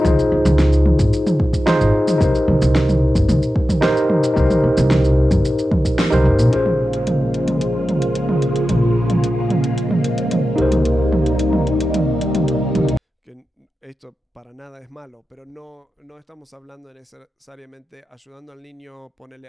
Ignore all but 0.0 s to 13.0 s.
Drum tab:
HH |----------------|----------------|----------------|x--xx-xxx-xxx-xx|
SH |xx-xxx-xxx-xxx-x|xx-xxx-xxx-xxx-x|xx-xxx-xxx-xxx-x|----------------|
SD |----o-------o---|----o-------o---|----o-------o---|----------------|
T2 |o--o--o--o--o--o|--o--o--o--o--o-|-o--o--o--o--o--|-o--o--o--o--o--|
BD |o------o--oo----|o------o--oo----|o------o--oo----|----------------|

HH |x--xx-xxx-xxx-xx|x--xx-xxx-xxx-xx|
SH |----------------|----------------|
SD |----------------|----------------|
T2 |o--o--o--o--o--o|--o--o--o--o--o-|
BD |----------------|----------------|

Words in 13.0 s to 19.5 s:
que esto para nada es malo, pero no, no estamos hablando necesariamente ayudando al niño, ponerle